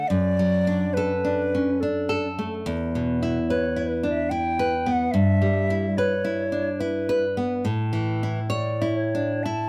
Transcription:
0.08 2.61 F#2 medium
0.08 0.95 D5 loud
0.39 0.83 F#3 soft
0.67 1.12 D4 medium
0.94 1.41 A4 medium
0.94 1.82 B4 medium
1.25 1.69 D4 medium
1.55 1.81 C#4 soft
1.80 2.26 D4 soft
1.80 2.65 A4 medium
2.09 2.53 A4 medium
2.39 2.65 A3 soft
2.66 5.08 E2 medium
2.95 3.38 B2 soft
3.23 3.65 E4 medium
3.48 3.92 B4 medium
3.48 3.89 C#5 medium
3.76 4.19 E4 medium
3.87 4.08 B4 medium
4.03 4.30 D4 soft
4.10 4.31 E5 medium
4.30 4.73 E4 medium
4.30 4.93 G5 medium
4.59 5.01 B4 medium
4.86 5.12 B3 medium
4.92 5.13 F#5 medium
5.11 7.61 G2 medium
5.11 5.99 E5 loud
5.42 5.85 G3 soft
5.70 6.14 E4 medium
5.97 6.42 B4 medium
5.97 6.81 C#5 medium
6.25 6.69 E4 medium
6.52 6.80 D4 soft
6.80 7.25 E4 medium
6.80 7.64 B4 medium
7.09 7.53 B4 medium
7.37 7.64 B3 medium
7.65 9.69 A2 medium
7.93 8.39 E3 soft
8.23 8.69 E4 soft
8.50 9.00 C#5 medium
8.50 8.98 D5 medium
8.82 9.32 E4 medium
8.97 9.45 C#5 medium
9.15 9.44 D4 soft
9.44 9.69 E4 medium
9.44 9.69 A5 medium

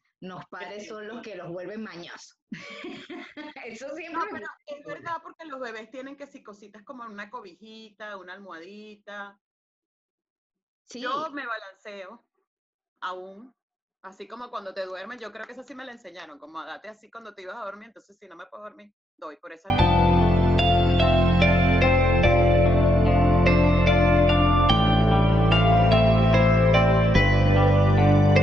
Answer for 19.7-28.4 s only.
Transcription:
19.79 22.21 F1 soft
19.79 20.60 F3 medium
19.79 24.67 F3 medium
19.79 22.23 C4 medium
19.79 22.22 A4 medium
19.79 20.57 A5 medium
20.21 22.65 A3 soft
20.59 22.24 F3 soft
20.59 20.99 F5 medium
21.00 21.82 C4 soft
21.00 21.43 E5 medium
21.42 22.25 F4 soft
21.42 21.81 D5 medium
21.82 22.25 C4 soft
21.82 22.23 C5 medium
22.23 24.66 F1 medium
22.23 23.05 F3 medium
22.23 24.67 D4 medium
22.23 24.67 A4 medium
22.23 23.46 D5 medium
22.66 24.70 A3 soft
23.06 24.70 F3 soft
23.47 24.28 D4 soft
23.47 23.85 C5 medium
23.87 24.70 F4 soft
23.87 24.30 D5 medium
24.29 24.70 D4 soft
24.29 24.69 F5 medium
24.70 27.11 A1 medium
24.70 26.75 A2 soft
24.70 27.13 A3 medium
24.70 27.13 G4 medium
24.70 27.13 C5 medium
24.70 25.52 G5 medium
25.11 27.16 G3 soft
25.52 27.15 E3 soft
25.52 25.90 F5 medium
25.92 26.73 C4 soft
25.92 26.34 E5 medium
26.33 27.15 E4 soft
26.33 26.74 C5 medium
26.74 27.15 C4 soft
26.74 27.15 D5 medium
27.15 28.42 G1 medium
27.15 28.42 G2 medium
27.15 28.42 G3 medium
27.15 28.42 D4 medium
27.15 28.36 B4 medium
27.15 28.42 D5 medium
27.56 28.42 G3 soft
27.98 28.42 D3 soft
28.36 28.42 C5 medium

